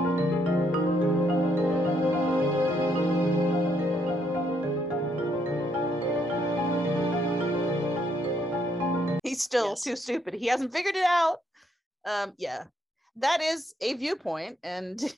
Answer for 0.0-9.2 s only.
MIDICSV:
0, 0, Header, 1, 7, 480
1, 0, Start_track
1, 0, Tempo, 555556
1, 403, Time_signature, 4, 2, 24, 8
1, 7945, End_track
2, 0, Start_track
2, 0, Title_t, "Grand piano"
2, 0, Program_c, 0, 0
2, 39, Note_on_c, 0, 70, 88
2, 160, Note_on_c, 0, 74, 81
2, 198, Note_off_c, 0, 70, 0
2, 274, Note_on_c, 0, 68, 100
2, 318, Note_off_c, 0, 74, 0
2, 396, Note_on_c, 0, 75, 93
2, 436, Note_off_c, 0, 68, 0
2, 507, Note_on_c, 0, 68, 75
2, 557, Note_off_c, 0, 75, 0
2, 626, Note_on_c, 0, 70, 77
2, 674, Note_off_c, 0, 68, 0
2, 747, Note_on_c, 0, 72, 89
2, 793, Note_off_c, 0, 70, 0
2, 870, Note_on_c, 0, 68, 76
2, 914, Note_off_c, 0, 72, 0
2, 997, Note_on_c, 0, 72, 83
2, 1035, Note_off_c, 0, 68, 0
2, 1110, Note_on_c, 0, 77, 84
2, 1157, Note_off_c, 0, 72, 0
2, 1233, Note_on_c, 0, 74, 69
2, 1275, Note_off_c, 0, 77, 0
2, 1357, Note_on_c, 0, 68, 78
2, 1396, Note_off_c, 0, 74, 0
2, 1478, Note_on_c, 0, 74, 84
2, 1517, Note_off_c, 0, 68, 0
2, 1603, Note_on_c, 0, 77, 70
2, 1637, Note_off_c, 0, 74, 0
2, 1725, Note_on_c, 0, 72, 70
2, 1760, Note_off_c, 0, 77, 0
2, 1841, Note_on_c, 0, 77, 86
2, 1880, Note_off_c, 0, 72, 0
2, 1960, Note_on_c, 0, 70, 68
2, 1999, Note_off_c, 0, 77, 0
2, 2084, Note_on_c, 0, 74, 66
2, 2118, Note_off_c, 0, 70, 0
2, 2201, Note_on_c, 0, 68, 78
2, 2240, Note_off_c, 0, 74, 0
2, 2321, Note_on_c, 0, 75, 78
2, 2359, Note_off_c, 0, 68, 0
2, 2447, Note_on_c, 0, 68, 64
2, 2479, Note_off_c, 0, 75, 0
2, 2566, Note_on_c, 0, 70, 68
2, 2601, Note_off_c, 0, 68, 0
2, 2685, Note_on_c, 0, 72, 72
2, 2720, Note_off_c, 0, 70, 0
2, 2806, Note_on_c, 0, 68, 64
2, 2840, Note_off_c, 0, 72, 0
2, 2934, Note_on_c, 0, 72, 63
2, 2961, Note_off_c, 0, 68, 0
2, 3047, Note_on_c, 0, 77, 72
2, 3083, Note_off_c, 0, 72, 0
2, 3167, Note_on_c, 0, 74, 63
2, 3201, Note_off_c, 0, 77, 0
2, 3285, Note_on_c, 0, 68, 62
2, 3321, Note_off_c, 0, 74, 0
2, 3404, Note_on_c, 0, 74, 74
2, 3440, Note_off_c, 0, 68, 0
2, 3525, Note_on_c, 0, 77, 65
2, 3560, Note_off_c, 0, 74, 0
2, 3645, Note_on_c, 0, 72, 60
2, 3680, Note_off_c, 0, 77, 0
2, 3755, Note_on_c, 0, 77, 80
2, 3800, Note_off_c, 0, 72, 0
2, 3880, Note_on_c, 0, 70, 64
2, 3917, Note_off_c, 0, 77, 0
2, 4004, Note_on_c, 0, 74, 64
2, 4038, Note_off_c, 0, 70, 0
2, 4114, Note_on_c, 0, 68, 74
2, 4160, Note_off_c, 0, 74, 0
2, 4237, Note_on_c, 0, 77, 74
2, 4276, Note_off_c, 0, 68, 0
2, 4356, Note_on_c, 0, 68, 66
2, 4397, Note_off_c, 0, 77, 0
2, 4476, Note_on_c, 0, 70, 68
2, 4517, Note_off_c, 0, 68, 0
2, 4604, Note_on_c, 0, 72, 83
2, 4637, Note_off_c, 0, 70, 0
2, 4720, Note_on_c, 0, 68, 70
2, 4760, Note_off_c, 0, 72, 0
2, 4837, Note_on_c, 0, 72, 69
2, 4878, Note_off_c, 0, 68, 0
2, 4957, Note_on_c, 0, 80, 85
2, 4997, Note_off_c, 0, 72, 0
2, 5073, Note_on_c, 0, 74, 68
2, 5117, Note_off_c, 0, 80, 0
2, 5201, Note_on_c, 0, 68, 66
2, 5236, Note_off_c, 0, 74, 0
2, 5320, Note_on_c, 0, 74, 88
2, 5359, Note_off_c, 0, 68, 0
2, 5450, Note_on_c, 0, 80, 73
2, 5479, Note_off_c, 0, 74, 0
2, 5561, Note_on_c, 0, 72, 67
2, 5602, Note_off_c, 0, 80, 0
2, 5678, Note_on_c, 0, 80, 86
2, 5719, Note_off_c, 0, 72, 0
2, 5800, Note_on_c, 0, 70, 71
2, 5838, Note_off_c, 0, 80, 0
2, 5919, Note_on_c, 0, 74, 69
2, 5958, Note_off_c, 0, 70, 0
2, 6033, Note_on_c, 0, 68, 83
2, 6078, Note_off_c, 0, 74, 0
2, 6154, Note_on_c, 0, 77, 81
2, 6196, Note_off_c, 0, 68, 0
2, 6272, Note_on_c, 0, 68, 70
2, 6316, Note_off_c, 0, 77, 0
2, 6394, Note_on_c, 0, 70, 73
2, 6435, Note_off_c, 0, 68, 0
2, 6514, Note_on_c, 0, 72, 85
2, 6556, Note_off_c, 0, 70, 0
2, 6635, Note_on_c, 0, 68, 76
2, 6676, Note_off_c, 0, 72, 0
2, 6753, Note_on_c, 0, 72, 74
2, 6797, Note_off_c, 0, 68, 0
2, 6874, Note_on_c, 0, 80, 74
2, 6916, Note_off_c, 0, 72, 0
2, 7000, Note_on_c, 0, 74, 70
2, 7036, Note_off_c, 0, 80, 0
2, 7119, Note_on_c, 0, 68, 71
2, 7158, Note_off_c, 0, 74, 0
2, 7242, Note_on_c, 0, 74, 81
2, 7278, Note_off_c, 0, 68, 0
2, 7368, Note_on_c, 0, 80, 77
2, 7399, Note_off_c, 0, 74, 0
2, 7490, Note_on_c, 0, 72, 70
2, 7521, Note_off_c, 0, 80, 0
2, 7608, Note_on_c, 0, 80, 89
2, 7642, Note_off_c, 0, 72, 0
2, 7723, Note_on_c, 0, 70, 74
2, 7761, Note_off_c, 0, 80, 0
2, 7846, Note_on_c, 0, 74, 67
2, 7879, Note_off_c, 0, 70, 0
2, 7945, Note_off_c, 0, 74, 0
2, 7945, End_track
3, 0, Start_track
3, 0, Title_t, "String section"
3, 0, Program_c, 1, 48
3, 0, Note_on_c, 1, 68, 60
3, 0, Note_on_c, 1, 74, 64
3, 250, Note_off_c, 1, 74, 0
3, 253, Note_off_c, 1, 68, 0
3, 406, Note_on_c, 1, 68, 82
3, 406, Note_on_c, 1, 72, 76
3, 4090, Note_off_c, 1, 68, 0
3, 4090, Note_off_c, 1, 72, 0
3, 4239, Note_on_c, 1, 74, 67
3, 4240, Note_on_c, 1, 68, 69
3, 7927, Note_off_c, 1, 68, 0
3, 7927, Note_off_c, 1, 74, 0
3, 7945, End_track
4, 0, Start_track
4, 0, Title_t, "Marimba"
4, 0, Program_c, 2, 12
4, 155, Note_on_c, 2, 70, 94
4, 317, Note_off_c, 2, 70, 0
4, 401, Note_on_c, 2, 65, 78
4, 559, Note_off_c, 2, 65, 0
4, 641, Note_on_c, 2, 63, 104
4, 799, Note_off_c, 2, 63, 0
4, 878, Note_on_c, 2, 68, 78
4, 1037, Note_off_c, 2, 68, 0
4, 1121, Note_on_c, 2, 63, 73
4, 1279, Note_off_c, 2, 63, 0
4, 1358, Note_on_c, 2, 70, 88
4, 1518, Note_off_c, 2, 70, 0
4, 1598, Note_on_c, 2, 63, 66
4, 1758, Note_off_c, 2, 63, 0
4, 1839, Note_on_c, 2, 60, 71
4, 1998, Note_off_c, 2, 60, 0
4, 2073, Note_on_c, 2, 68, 77
4, 2236, Note_off_c, 2, 68, 0
4, 2314, Note_on_c, 2, 65, 64
4, 2476, Note_off_c, 2, 65, 0
4, 2555, Note_on_c, 2, 63, 83
4, 2717, Note_off_c, 2, 63, 0
4, 2798, Note_on_c, 2, 68, 61
4, 2958, Note_off_c, 2, 68, 0
4, 3030, Note_on_c, 2, 63, 61
4, 3195, Note_off_c, 2, 63, 0
4, 3275, Note_on_c, 2, 70, 74
4, 3437, Note_off_c, 2, 70, 0
4, 3513, Note_on_c, 2, 63, 61
4, 3676, Note_off_c, 2, 63, 0
4, 3756, Note_on_c, 2, 60, 61
4, 3917, Note_off_c, 2, 60, 0
4, 4002, Note_on_c, 2, 68, 72
4, 4159, Note_off_c, 2, 68, 0
4, 4238, Note_on_c, 2, 68, 64
4, 4398, Note_off_c, 2, 68, 0
4, 4478, Note_on_c, 2, 65, 80
4, 4638, Note_off_c, 2, 65, 0
4, 4717, Note_on_c, 2, 70, 73
4, 4877, Note_off_c, 2, 70, 0
4, 4962, Note_on_c, 2, 65, 64
4, 5119, Note_off_c, 2, 65, 0
4, 5199, Note_on_c, 2, 72, 80
4, 5358, Note_off_c, 2, 72, 0
4, 5443, Note_on_c, 2, 65, 68
4, 5599, Note_off_c, 2, 65, 0
4, 5679, Note_on_c, 2, 60, 63
4, 5838, Note_off_c, 2, 60, 0
4, 5915, Note_on_c, 2, 70, 79
4, 6077, Note_off_c, 2, 70, 0
4, 6156, Note_on_c, 2, 68, 64
4, 6317, Note_off_c, 2, 68, 0
4, 6398, Note_on_c, 2, 65, 86
4, 6558, Note_off_c, 2, 65, 0
4, 6638, Note_on_c, 2, 70, 68
4, 6798, Note_off_c, 2, 70, 0
4, 6884, Note_on_c, 2, 65, 66
4, 7040, Note_off_c, 2, 65, 0
4, 7122, Note_on_c, 2, 72, 86
4, 7279, Note_off_c, 2, 72, 0
4, 7363, Note_on_c, 2, 65, 64
4, 7519, Note_off_c, 2, 65, 0
4, 7605, Note_on_c, 2, 60, 73
4, 7760, Note_off_c, 2, 60, 0
4, 7843, Note_on_c, 2, 70, 85
4, 7945, Note_off_c, 2, 70, 0
4, 7945, End_track
5, 0, Start_track
5, 0, Title_t, "French horn"
5, 0, Program_c, 3, 60
5, 35, Note_on_c, 3, 62, 45
5, 209, Note_off_c, 3, 62, 0
5, 402, Note_on_c, 3, 60, 50
5, 576, Note_off_c, 3, 60, 0
5, 651, Note_on_c, 3, 60, 54
5, 825, Note_off_c, 3, 60, 0
5, 900, Note_on_c, 3, 60, 66
5, 1074, Note_off_c, 3, 60, 0
5, 1146, Note_on_c, 3, 60, 75
5, 1320, Note_off_c, 3, 60, 0
5, 1392, Note_on_c, 3, 60, 77
5, 1567, Note_off_c, 3, 60, 0
5, 1647, Note_on_c, 3, 60, 75
5, 1820, Note_off_c, 3, 60, 0
5, 1887, Note_on_c, 3, 60, 75
5, 2062, Note_off_c, 3, 60, 0
5, 2143, Note_on_c, 3, 60, 78
5, 2316, Note_off_c, 3, 60, 0
5, 2389, Note_on_c, 3, 60, 76
5, 2562, Note_off_c, 3, 60, 0
5, 2636, Note_on_c, 3, 60, 69
5, 2809, Note_off_c, 3, 60, 0
5, 2885, Note_on_c, 3, 60, 61
5, 3058, Note_off_c, 3, 60, 0
5, 3129, Note_on_c, 3, 60, 62
5, 3304, Note_off_c, 3, 60, 0
5, 3384, Note_on_c, 3, 60, 49
5, 3556, Note_off_c, 3, 60, 0
5, 3624, Note_on_c, 3, 60, 44
5, 3799, Note_off_c, 3, 60, 0
5, 3869, Note_on_c, 3, 60, 35
5, 4045, Note_off_c, 3, 60, 0
5, 4234, Note_on_c, 3, 62, 40
5, 4411, Note_off_c, 3, 62, 0
5, 4489, Note_on_c, 3, 62, 48
5, 4663, Note_off_c, 3, 62, 0
5, 4738, Note_on_c, 3, 62, 56
5, 4912, Note_off_c, 3, 62, 0
5, 4990, Note_on_c, 3, 62, 64
5, 5163, Note_off_c, 3, 62, 0
5, 5235, Note_on_c, 3, 62, 70
5, 5409, Note_off_c, 3, 62, 0
5, 5488, Note_on_c, 3, 62, 76
5, 5660, Note_off_c, 3, 62, 0
5, 5731, Note_on_c, 3, 62, 75
5, 5905, Note_off_c, 3, 62, 0
5, 5985, Note_on_c, 3, 62, 82
5, 6157, Note_off_c, 3, 62, 0
5, 6231, Note_on_c, 3, 62, 80
5, 6403, Note_off_c, 3, 62, 0
5, 6480, Note_on_c, 3, 62, 72
5, 6652, Note_off_c, 3, 62, 0
5, 6727, Note_on_c, 3, 62, 70
5, 6899, Note_off_c, 3, 62, 0
5, 6975, Note_on_c, 3, 62, 64
5, 7147, Note_off_c, 3, 62, 0
5, 7230, Note_on_c, 3, 62, 63
5, 7400, Note_off_c, 3, 62, 0
5, 7469, Note_on_c, 3, 62, 48
5, 7642, Note_off_c, 3, 62, 0
5, 7714, Note_on_c, 3, 62, 39
5, 7888, Note_off_c, 3, 62, 0
5, 7945, End_track
6, 0, Start_track
6, 0, Title_t, "Harp"
6, 0, Program_c, 4, 46
6, 0, Note_on_c, 4, 50, 74
6, 0, Note_on_c, 4, 53, 75
6, 0, Note_on_c, 4, 56, 87
6, 0, Note_on_c, 4, 60, 75
6, 150, Note_off_c, 4, 50, 0
6, 160, Note_on_c, 4, 50, 82
6, 389, Note_off_c, 4, 53, 0
6, 399, Note_on_c, 4, 53, 95
6, 421, Note_off_c, 4, 50, 0
6, 882, Note_on_c, 4, 50, 75
6, 1360, Note_on_c, 4, 58, 70
6, 1601, Note_on_c, 4, 51, 68
6, 1857, Note_off_c, 4, 56, 0
6, 2070, Note_off_c, 4, 50, 0
6, 2081, Note_on_c, 4, 50, 68
6, 2310, Note_off_c, 4, 53, 0
6, 2320, Note_on_c, 4, 53, 84
6, 2793, Note_off_c, 4, 50, 0
6, 2803, Note_on_c, 4, 50, 61
6, 2815, Note_off_c, 4, 60, 0
6, 3272, Note_off_c, 4, 58, 0
6, 3282, Note_on_c, 4, 58, 59
6, 3509, Note_off_c, 4, 51, 0
6, 3519, Note_on_c, 4, 51, 58
6, 3993, Note_off_c, 4, 50, 0
6, 4003, Note_on_c, 4, 50, 60
6, 4242, Note_on_c, 4, 56, 79
6, 4261, Note_off_c, 4, 51, 0
6, 4262, Note_off_c, 4, 50, 0
6, 4717, Note_on_c, 4, 50, 69
6, 5199, Note_on_c, 4, 60, 64
6, 5433, Note_off_c, 4, 53, 0
6, 5443, Note_on_c, 4, 53, 67
6, 5911, Note_off_c, 4, 50, 0
6, 5921, Note_on_c, 4, 50, 67
6, 6150, Note_off_c, 4, 56, 0
6, 6160, Note_on_c, 4, 56, 80
6, 6635, Note_off_c, 4, 50, 0
6, 6645, Note_on_c, 4, 50, 64
6, 6651, Note_off_c, 4, 58, 0
6, 7114, Note_off_c, 4, 60, 0
6, 7125, Note_on_c, 4, 60, 64
6, 7353, Note_off_c, 4, 53, 0
6, 7363, Note_on_c, 4, 53, 65
6, 7836, Note_off_c, 4, 50, 0
6, 7846, Note_on_c, 4, 50, 70
6, 7945, Note_off_c, 4, 50, 0
6, 7945, Note_off_c, 4, 53, 0
6, 7945, Note_off_c, 4, 56, 0
6, 7945, Note_off_c, 4, 60, 0
6, 7945, End_track
7, 0, Start_track
7, 0, Title_t, "Bassoon"
7, 0, Program_c, 5, 70
7, 0, Note_on_c, 5, 46, 68
7, 276, Note_off_c, 5, 46, 0
7, 402, Note_on_c, 5, 44, 86
7, 4112, Note_off_c, 5, 44, 0
7, 4240, Note_on_c, 5, 46, 74
7, 7945, Note_off_c, 5, 46, 0
7, 7945, End_track
0, 0, End_of_file